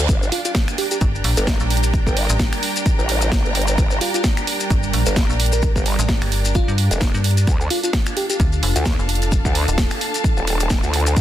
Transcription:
Already playing: D4 F5
0.09 G1 G3 G4 A#4 D5, kick, closed hi-hat, maracas
0.23 G5, maracas
0.32 F4, open hi-hat
0.45 F4, closed hi-hat, maracas
0.49 A#4
0.55 kick, snare, closed hi-hat, maracas
0.68 finger snap, closed hi-hat, maracas
0.78 G4, open hi-hat
0.84 A#5
0.91 G4, closed hi-hat, maracas
1.01 G1, kick, closed hi-hat, maracas
1.15 maracas
1.24 A#1, open hi-hat
1.37 G1, closed hi-hat, maracas
1.47 kick, snare, closed hi-hat, maracas
1.60 A#1, maracas
1.70 open hi-hat
1.77 closed hi-hat
1.83 closed hi-hat, maracas
1.94 kick, closed hi-hat, maracas
2.07 G1, kick, maracas
2.17 open hi-hat
2.30 A1, closed hi-hat, maracas
2.39 kick, snare, closed hi-hat, maracas
2.53 finger snap, open hi-hat, maracas
2.63 open hi-hat
2.76 closed hi-hat, maracas
2.86 kick, closed hi-hat, maracas
2.99 A1, maracas
3.09 open hi-hat
3.21 closed hi-hat, maracas
3.32 kick, snare, closed hi-hat, maracas
3.45 G1, maracas
3.55 open hi-hat
3.62 closed hi-hat
3.68 closed hi-hat, maracas
3.78 G1, kick, closed hi-hat, maracas
3.91 maracas
4.01 F4, open hi-hat
4.14 F4, closed hi-hat, maracas
4.24 kick, snare, closed hi-hat, maracas
4.37 finger snap, closed hi-hat, maracas
4.47 open hi-hat
4.60 closed hi-hat, maracas
4.70 G1, kick, closed hi-hat, maracas
4.83 maracas
4.93 A#1, open hi-hat
5.06 G1, closed hi-hat, maracas
5.16 kick, snare, closed hi-hat, maracas
5.30 A#1, maracas
5.40 open hi-hat
5.46 closed hi-hat
5.52 A#4, closed hi-hat, maracas
5.62 kick, closed hi-hat, maracas
5.76 G1, kick, maracas
5.86 open hi-hat
5.99 A1, closed hi-hat, maracas
6.09 kick, snare, closed hi-hat, maracas
6.21 G1, finger snap, open hi-hat, maracas
6.32 open hi-hat
6.45 closed hi-hat, maracas
6.55 F4, kick, closed hi-hat, maracas
6.68 G2, maracas
6.78 open hi-hat
6.91 F1, closed hi-hat, maracas
7.01 kick, snare, closed hi-hat, maracas
7.14 G2, maracas
7.24 open hi-hat
7.31 closed hi-hat
7.37 closed hi-hat, maracas
7.47 D2 D4 F4 A4, kick, closed hi-hat, maracas
7.60 A4, maracas
7.70 F4, open hi-hat
7.83 F4, closed hi-hat, maracas
7.93 kick, snare, closed hi-hat, maracas
8.04 F5, finger snap, closed hi-hat, maracas
8.17 G4, open hi-hat
8.30 G4 A5, closed hi-hat, maracas
8.40 D2, kick, closed hi-hat, maracas
8.53 maracas
8.63 F1, open hi-hat
8.76 D2, closed hi-hat, maracas
8.86 kick, snare, closed hi-hat, maracas
8.99 F1, maracas
9.09 open hi-hat
9.15 closed hi-hat
9.22 closed hi-hat, maracas
9.32 kick, closed hi-hat, maracas
9.45 D2, kick, maracas
9.55 open hi-hat
9.68 D#1, closed hi-hat, maracas
9.78 kick, snare, closed hi-hat, maracas
9.90 finger snap, open hi-hat, maracas
10.01 open hi-hat
10.14 closed hi-hat, maracas
10.24 kick, closed hi-hat, maracas
10.37 D#1, maracas
10.47 open hi-hat
10.60 closed hi-hat, maracas
10.70 kick, snare, closed hi-hat, maracas
10.83 D2, maracas
10.94 open hi-hat
11.00 closed hi-hat
11.06 closed hi-hat, maracas
11.17 D2, kick, closed hi-hat, maracas

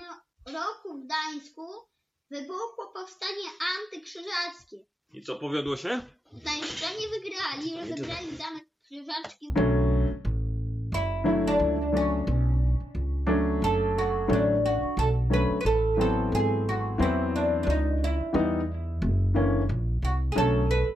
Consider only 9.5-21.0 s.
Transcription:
Already playing: C#4
9.55 B1 D3 F#3 A3 C#4
10.10 muted upright bass stroke
10.25 A1
10.92 F#1 E4
11.24 D3 F#3 A3 E4
11.47 D4
11.59 C#2
11.92 D3 F#3 A3 D4
11.97 C#4
12.27 B1
12.80 muted upright bass stroke
12.95 C#2
13.27 F#3 A3 C#4 D4
13.62 F#1 A4
13.98 F#4
14.28 A1 D3 F#3 A3 C#4
14.33 D4
14.66 F#4
14.83 muted upright bass stroke
14.97 B1 A4
15.30 D3 F#3 A3 C#4 B4
15.51 muted upright bass stroke
15.61 B4
15.65 A1 A4
15.97 E3 F#3 B3 C4
16.01 A4
16.32 G#1 G#4
16.69 F#4
16.98 E2 E3 F#3 B3 C4
17.02 E4
17.36 D4
17.63 C#2 D4
17.70 D#4
18.04 E4
18.20 muted upright bass stroke
18.33 E2 E3 G3 B3 D#4
19.02 F#1
19.34 D3 E3 A#3 C#4
19.69 A#1
20.02 C2 F#4
20.32 B1 D3 F#3 G#4
20.36 A3 C#4 A4
20.71 B4
20.89 muted upright bass stroke

